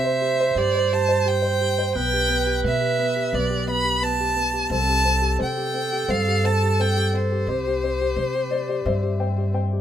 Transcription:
0.00 0.53 C3 medium
0.00 1.93 C4 medium
0.00 0.21 G4 medium
0.00 0.04 C5 medium
0.00 1.97 C5 loud
0.00 0.59 E5 medium
0.04 0.39 C5 soft
0.21 0.56 G4 soft
0.40 0.73 C5 medium
0.55 1.91 G2 medium
0.55 0.91 G4 medium
0.55 0.95 D5 medium
0.75 1.07 C5 soft
0.93 1.24 G4 medium
0.93 1.29 A5 medium
1.09 1.41 C5 soft
1.25 1.60 G4 medium
1.25 1.95 G5 medium
1.42 1.77 C5 medium
1.61 1.95 G4 soft
1.79 1.95 C5 soft
1.95 2.60 B1 medium
1.95 2.28 B3 medium
1.95 4.44 B4 loud
1.95 2.60 G5 loud
2.13 2.45 G4 soft
2.29 2.63 B3 medium
2.46 2.79 G4 medium
2.64 3.29 B2 medium
2.64 2.97 B3 medium
2.64 3.36 E5 medium
2.81 3.14 G4 soft
2.98 3.32 B3 medium
3.16 3.48 G4 medium
3.33 4.67 B1 medium
3.33 3.65 B3 medium
3.33 3.69 D5 medium
3.50 3.83 G4 medium
3.67 4.00 B3 medium
3.67 4.05 B5 loud
3.84 4.19 G4 soft
4.02 4.35 B3 medium
4.02 4.71 A5 loud
4.20 4.52 G4 medium
4.36 4.70 B3 medium
4.53 4.70 G4 medium
4.70 5.36 C2 loud
4.70 5.04 C4 medium
4.70 7.51 A4 loud
4.70 5.37 A5 loud
4.89 5.20 G4 soft
5.05 5.37 C4 medium
5.22 5.56 G4 medium
5.39 6.05 C3 medium
5.39 5.72 C4 medium
5.43 6.12 G5 medium
5.57 5.91 G4 medium
5.74 6.07 C4 medium
5.92 6.26 G4 medium
6.08 7.43 G2 medium
6.08 6.43 C4 medium
6.08 6.47 F5 loud
6.28 6.61 G4 medium
6.44 6.78 C4 medium
6.44 6.82 A5 medium
6.63 6.95 G4 soft
6.80 7.12 C4 medium
6.80 7.17 G5 loud
6.96 7.30 G4 medium
7.13 7.47 C4 medium
7.13 9.58 C5 medium
7.32 7.48 G4 medium
7.47 8.13 C2 medium
7.47 7.82 C4 medium
7.47 9.80 G4 medium
7.67 8.00 G4 soft
7.84 8.16 C4 medium
8.01 8.33 G4 soft
8.16 8.82 C3 medium
8.16 8.50 C4 medium
8.35 8.67 G4 soft
8.51 8.85 C4 soft
8.51 8.67 D5 medium
8.69 9.01 G4 soft
8.69 8.85 D5 medium
8.86 9.80 G2 loud
8.86 9.19 C4 medium
8.86 9.19 E5 medium
9.03 9.36 G4 soft
9.20 9.52 C4 medium
9.20 9.53 G5 medium
9.38 9.71 G4 medium
9.54 9.80 C4 medium
9.54 9.80 G5 medium
9.73 9.80 G4 soft

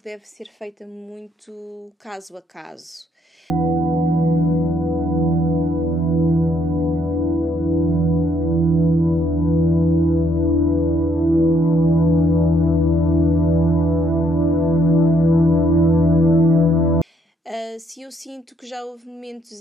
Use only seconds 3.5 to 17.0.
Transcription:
3.50 17.02 E2 medium
3.50 17.02 E3 medium
3.50 17.02 F#3 medium
3.50 17.02 D4 medium
3.50 17.02 E4 medium
3.50 17.02 B4 medium
3.50 17.02 F#5 medium

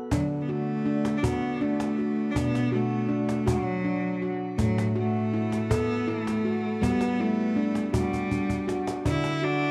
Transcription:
0.00 0.12 A4 medium
0.11 2.32 D3 medium
0.11 0.26 F#3 medium
0.11 0.49 D4 medium
0.11 cajon bass medium
0.41 0.51 B3 medium
0.49 1.19 A3 medium
0.49 0.87 F#4 medium
0.86 1.24 D4 medium
1.05 cajon slap soft
1.17 1.25 D4 medium
1.23 1.64 B3 medium
1.23 1.61 F#4 medium
1.23 cajon bass medium
1.61 2.32 A3 medium
1.61 1.99 D4 medium
1.61 cajon slap soft
1.80 cajon slap soft
1.98 2.36 F#4 medium
1.98 cajon slap soft
2.31 2.38 D4 medium
2.35 4.55 B2 medium
2.35 2.73 B3 medium
2.35 2.73 D4 medium
2.35 cajon bass medium
2.55 cajon slap soft
2.72 3.50 A3 medium
2.72 3.10 F#4 medium
3.09 3.47 D4 medium
3.29 cajon slap soft
3.46 4.31 F#3 medium
3.46 3.84 F#4 medium
3.46 cajon bass medium
3.84 4.22 D4 medium
3.84 cajon slap soft
4.22 4.59 F#4 medium
4.22 cajon slap soft
4.58 6.78 A2 medium
4.58 4.93 F#3 medium
4.58 4.96 A3 medium
4.58 cajon bass medium
4.78 cajon slap soft
4.95 5.73 A3 medium
4.95 5.33 F#4 medium
5.33 5.71 E4 medium
5.52 cajon slap soft
5.71 6.10 B3 medium
5.71 6.08 A4 medium
5.71 cajon bass medium
6.08 6.84 A3 medium
6.08 6.45 E4 medium
6.08 cajon slap soft
6.27 cajon slap soft
6.45 6.82 F#4 medium
6.45 cajon slap soft
6.81 9.01 G3 medium
6.81 7.19 B3 medium
6.81 7.22 B3 medium
6.81 cajon bass soft
7.01 cajon slap soft
7.20 7.95 A3 medium
7.20 7.57 E4 medium
7.56 7.94 D4 medium
7.75 cajon slap soft
7.93 8.78 G3 medium
7.93 8.31 F#4 medium
7.93 cajon bass medium
8.13 cajon bass soft
8.31 8.68 D4 medium
8.31 cajon bass soft
8.50 cajon bass soft
8.68 9.05 F#4 medium
8.68 cajon slap soft
8.87 cajon slap soft
9.05 9.71 D3 medium
9.05 9.43 D4 medium
9.05 9.45 E4 medium
9.05 cajon bass medium
9.24 cajon slap soft
9.43 9.71 D4 loud
9.43 9.71 F#4 medium

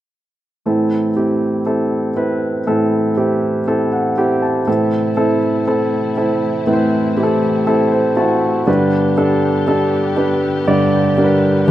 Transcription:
0.66 2.63 A2 medium
0.66 2.62 E3 medium
0.66 1.10 C4 medium
0.66 1.10 E4 medium
0.66 1.10 A4 medium
1.16 1.60 C4 medium
1.16 1.60 E4 medium
1.16 1.60 G4 medium
1.66 2.10 C4 medium
1.66 2.10 E4 medium
1.66 2.10 A4 medium
2.16 2.60 C4 medium
2.16 2.60 E4 medium
2.16 2.61 B4 medium
2.67 4.63 A2 medium
2.67 4.63 E3 medium
2.67 3.11 C4 medium
2.67 3.11 E4 medium
2.67 3.11 A4 medium
3.17 3.61 C4 medium
3.17 3.61 E4 medium
3.17 3.61 G4 medium
3.67 4.11 C4 medium
3.67 4.11 E4 medium
3.67 4.11 A4 medium
3.92 4.15 F#5 medium
4.17 4.61 C4 medium
4.17 4.61 E4 medium
4.17 4.62 G4 medium
4.17 4.41 G5 medium
4.42 4.66 A5 medium
4.66 5.38 A2 medium
4.66 8.64 C3 medium
4.66 8.64 E3 medium
4.66 5.38 E3 medium
4.66 8.64 A3 medium
4.66 5.11 C4 medium
4.66 8.64 E4 medium
4.66 5.11 E4 medium
4.66 5.11 A4 medium
5.17 5.61 C4 medium
5.17 5.61 E4 medium
5.17 5.61 A4 medium
5.67 6.11 C4 medium
5.67 6.11 E4 medium
5.67 6.11 A4 medium
6.17 6.61 C4 medium
6.17 6.61 E4 medium
6.17 6.61 A4 medium
6.67 7.38 A2 medium
6.67 7.38 E3 medium
6.67 7.11 C4 medium
6.67 7.11 E4 medium
6.67 6.73 B4 medium
6.73 7.14 C5 medium
7.17 7.61 C4 medium
7.17 7.61 E4 medium
7.17 7.23 G4 medium
7.23 7.64 A4 medium
7.66 8.11 C4 medium
7.66 8.11 E4 medium
7.66 8.11 A4 medium
7.92 8.15 C5 medium
8.16 8.61 C4 medium
8.16 8.61 E4 medium
8.16 8.61 F#4 medium
8.16 8.64 A5 medium
8.67 9.39 G2 medium
8.67 9.39 D3 medium
8.67 11.70 D3 medium
8.67 11.70 G3 medium
8.67 11.70 B3 medium
8.67 9.11 D4 medium
8.67 9.11 G4 medium
8.67 11.70 G4 medium
8.67 9.12 B4 medium
9.17 9.62 D4 medium
9.17 9.62 G4 medium
9.17 9.62 A4 medium
9.68 10.12 D4 medium
9.68 10.12 G4 medium
9.68 10.12 A4 medium
10.17 10.61 D4 medium
10.17 10.61 G4 medium
10.17 10.62 B4 medium
10.68 11.39 G2 medium
10.68 11.39 D3 medium
10.68 11.12 D4 medium
10.68 11.12 G4 medium
10.68 11.12 D5 medium
11.18 11.62 D4 medium
11.18 11.62 G4 medium
11.18 11.24 A#4 medium
11.24 11.65 B4 medium

